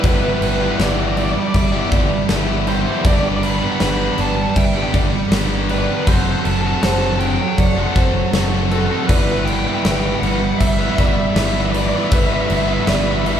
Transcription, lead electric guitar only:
0.00 B4
0.07 B4
0.17 B4
0.24 B4
0.33 B4
0.40 B4
0.48 B4
0.55 B4
0.64 B4
0.72 B4
0.77 D5
0.84 D5
0.93 D5
1.00 D5
1.08 D5
1.17 D5
1.24 D5
1.32 D5
1.40 D5
1.48 D5
1.56 D5
1.64 D5
1.71 D5
1.80 D5
2.68 C5
2.75 C5
2.81 C5
2.89 C5
2.96 C5
3.05 D5
3.13 D5
3.20 D5
3.29 D5
3.37 D5
3.43 B5
3.51 B5
3.59 B5
3.67 B5
3.74 B5
3.82 B5
3.90 B5
3.98 B5
4.05 B5
4.13 B5
4.21 A5
4.28 A5
4.36 A5
4.43 A5
4.50 A5
4.58 G5
4.65 G5
4.76 G5
4.83 G5
5.71 B4
5.78 B4
5.86 B4
5.94 B4
6.01 B4
6.08 C5
6.16 C5
6.24 C5
6.31 C5
6.40 C5
6.45 A5
6.52 A5
6.61 A5
6.68 A5
6.76 A5
6.83 A5
6.91 A5
6.99 A5
7.06 A5
7.15 A5
7.20 G5
7.27 G5
7.34 G5
7.41 G5
7.49 G5
7.59 F#5
7.67 F#5
7.73 F#5
7.80 F#5
7.87 F#5
8.72 A4
8.78 A4
8.87 A4
8.95 A4
9.02 A4
9.07 B4
9.15 B4
9.23 B4
9.32 B4
9.39 B4
9.45 G5
9.53 G5
9.60 G5
9.67 G5
9.74 G5
9.83 G5
9.91 G5
10.00 G5
10.06 G5
10.15 G5
10.20 F#5
10.28 F#5
10.36 F#5
10.44 F#5
10.52 F#5
10.58 E5
10.67 E5
10.74 E5
10.81 E5
10.90 E5
10.99 E5
11.06 E5
11.13 E5
11.21 E5
11.30 E5
11.38 E5
11.45 E5
11.54 E5
11.61 E5
11.70 D5 E5
11.81 D5
11.89 D5
11.96 D5
12.04 D5
12.11 E5
12.19 E5
12.27 E5
12.34 E5
12.41 E5
12.49 E5
12.57 E5
12.66 E5
12.74 E5
12.80 E5
12.89 E5
12.95 E5
13.05 E5
13.11 E5
13.19 E5
13.28 E5

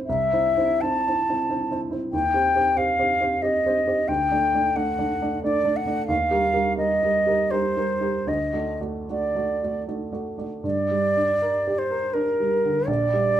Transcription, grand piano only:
0.09 C2
0.33 C4 E4 C5
0.57 C4 E4 C5
0.83 C4 E4 C5
1.08 C4 E4 C5
1.29 C4 E4 C5
1.50 C4 E4 C5
1.71 C4 E4 C5
1.91 C4 E4 C5
2.13 D#2
2.33 C4 G4 C5
2.55 C4 G4 C5
2.76 C4 G4 C5
2.99 C4 G4 C5
3.20 C4 G4 C5
3.43 C4 G4 C5
3.66 C4 G4 C5
3.87 C4 G4 C5
4.08 D2
4.31 A3 D4 D5
4.54 A3 D4 D5
4.76 A3 D4 D5
4.99 A3 D4 D5
5.22 A3 D4 D5
5.43 A3 D4 D5
5.64 A3 D4 D5
5.86 A3 D4 D5
6.08 D#2
6.31 G3 G4 A#4
6.53 G3 G4 A#4
6.77 G3 G4 A#4
7.03 G3 G4 A#4
7.26 G3 G4 A#4
7.51 G3 G4 A#4
7.76 G3 G4 A#4
8.01 G3 G4 A#4
8.27 D2
8.53 A3 F#4 D5
8.81 A3 F#4 D5
9.09 A3 F#4 D5
9.36 A3 F#4 D5
9.63 A3 F#4 D5
9.88 A3 F#4 D5
10.12 A3 F#4 D5
10.38 A3 F#4 D5
10.64 G2
10.91 G3
11.17 D4
11.42 A#4
11.67 G4
11.91 A#4
12.15 D4
12.40 G3
12.65 D3
12.87 A#1
13.13 G3

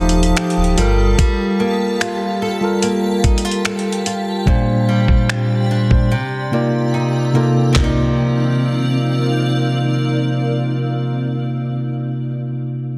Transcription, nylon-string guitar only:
Already playing: F3 A3 D#4 G4
0.37 G4
0.78 G3
1.19 G3
1.60 A#3
2.01 F4
2.42 A4
2.83 A#3
3.24 D#4
3.45 F4
3.65 A4
4.06 F4
4.48 A#2
4.89 G3
5.30 C4
5.71 D4
6.12 C3
6.53 A#3
6.94 D#4
7.35 A#3
7.73 C3
7.77 F3 A#3
7.84 D#4

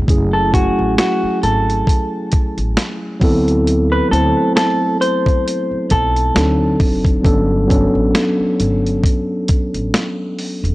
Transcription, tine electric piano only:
0.06 F#3 A3 C#4 E4 G#4
0.50 F#3 A3 C#4 E4 G#5
3.20 F#3 B3 C4 E4 A4
4.09 F#3 A3 C4 E4 C5
6.34 F#3 C4 D4 D#4 A4
7.22 F#3 B3 C#4 D4
7.26 A4
7.67 F#3 B3 C#4 D4
7.71 A4

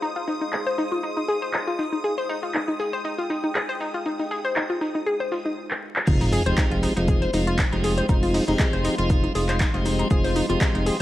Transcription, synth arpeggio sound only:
0.02 D#4
0.16 F4
0.28 D#4
0.41 D#4
0.53 G#4
0.67 C5
0.78 D#4
0.92 F4
1.03 D#4
1.17 D#4
1.28 G#4
1.42 C5
1.54 D#4
1.67 F4
1.79 D#4
1.93 D#4
2.04 G#4
2.18 C5
2.29 D#4
2.43 F4
2.54 D#4
2.68 D#4
2.80 G#4
2.93 C5
3.05 D#4
3.19 F4
3.30 D#4
3.44 D#4
3.55 G#4
3.69 C5
3.80 D#4
3.94 F4
4.06 D#4
4.19 D#4
4.31 G#4
4.45 C5
4.56 D#4
4.70 F4
4.81 D#4
4.95 D#4
5.06 G#4
5.20 C5
5.32 F4
5.45 D#4
6.07 D#4
6.21 D#4
6.32 G#4
6.46 C5
6.58 D#4
6.71 F4
6.83 D#4
6.97 D#4
7.08 G#4
7.22 C5
7.33 D#4
7.47 F4
7.59 D#4
7.72 D#4
7.84 G#4
7.98 C5
8.09 D#4
8.23 F4
8.34 D#4
8.48 D#4
8.60 G#4
8.73 C5
8.85 D#4
8.98 F4
9.10 D#4
9.24 D#4
9.35 G#4
9.49 C5
9.60 D#4
9.74 F4
9.85 D#4
9.99 D#4
10.11 G#4
10.24 C5
10.36 D#4
10.50 F4
10.61 D#4
10.75 D#4
10.86 G#4

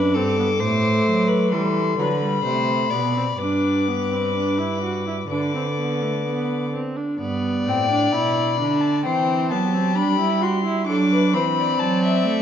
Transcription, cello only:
Already playing: F#2
0.15 G2
0.60 A2
1.06 F#3
1.52 E3
1.98 D3
2.44 C3
2.91 B2
3.39 G2
5.30 D3
7.19 G2
7.66 A2
8.13 B2
8.59 D3
9.05 E3
9.51 F#3
9.97 G3
10.89 F#3
11.34 E3
11.80 F#3
12.26 A3

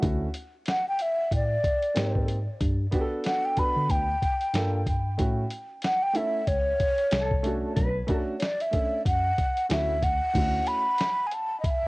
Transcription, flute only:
0.69 F#5
0.89 G5
1.02 E5
1.36 D5
3.26 F#5
3.45 G5
3.59 B5
3.91 G5
5.85 F#5
6.03 G5
6.16 E5
6.48 C#5
8.39 C#5 D5
8.62 E5
9.07 F#5
9.71 E5
10.04 F#5
10.68 B5
11.27 G#5
11.33 A5
11.60 D#5
11.66 E5

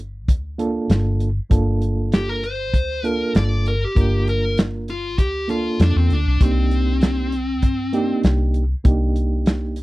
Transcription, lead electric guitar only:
2.14 G4
2.29 A#4
2.44 C5
3.07 A#4
3.36 D5
3.68 A#4
3.84 G4
4.29 A#4
4.90 F4
5.19 G4
5.50 F4
5.82 D4
5.98 C4
6.13 D4
6.43 C4

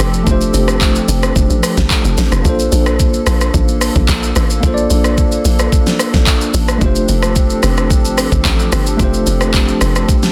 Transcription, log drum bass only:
0.00 F1
0.27 F1
0.54 F1
1.08 F1
1.36 F1
1.50 A1
1.78 G1
2.05 F1
2.18 A1
2.32 F1
2.45 A#1
2.72 A#1
3.27 A#1
3.54 A1
3.96 A1
4.09 A#1
4.36 A1
4.63 A#1
4.90 A#1
5.45 A#1
6.54 A1
6.81 F1
7.09 F1
7.63 F1
7.90 G1
8.32 G1
8.45 A1
8.72 G1
9.00 F1
9.27 F1
9.81 F1

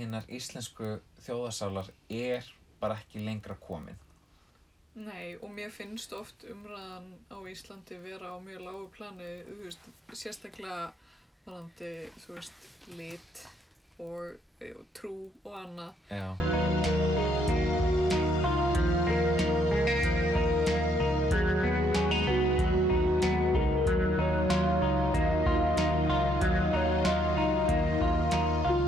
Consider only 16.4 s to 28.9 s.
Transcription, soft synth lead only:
Already playing: B4
16.86 A#4
17.17 G#4
17.49 F#4
18.46 F4
18.77 F4
19.09 A#4
20.05 A#4
21.33 G#4
22.29 F#4
23.56 A#4
24.19 C#5
25.14 D#5
26.43 D#5
26.75 C#5
27.07 D#5
28.69 F4

